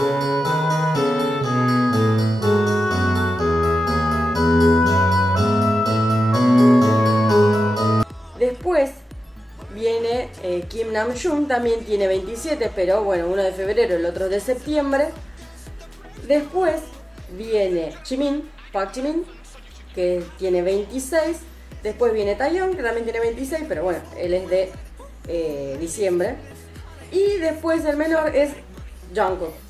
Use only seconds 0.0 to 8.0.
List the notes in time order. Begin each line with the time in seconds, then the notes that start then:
Already playing: C#3 A4 B4
0.21 B4
0.45 D#3 A4
0.70 D#4
0.95 C#3 B3 A4
1.20 A4
1.44 B2 G#4
1.68 B4
1.93 A2 A4
2.19 B4
2.41 G#2 F#4 A4
2.67 D#4
2.90 F#2 B3
3.16 A4
3.39 E2 G#4
3.63 E5
3.87 D#2 B4
4.11 E5
4.35 E2 B4
4.61 G#4
4.86 F#2 E4
5.12 B4
5.36 G#2 B3 E5
5.62 E5
5.86 A2 B4
6.10 E5
6.33 B2 B4 C#5
6.58 G#4
6.82 A2 E4
7.06 B4
7.29 G#2 G#3 B4
7.53 E5
7.76 A2 B4 D#5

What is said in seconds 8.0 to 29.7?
Después viene eh, Kim Nam-jun, también tiene 27, pero bueno, uno de febrero, el otro de septiembre. Después viene Jimin, Park Jimin, que tiene 26. Después viene Taeyong, que también tiene 26, pero bueno, él es de eh, diciembre. Y después el menor es Jungkook,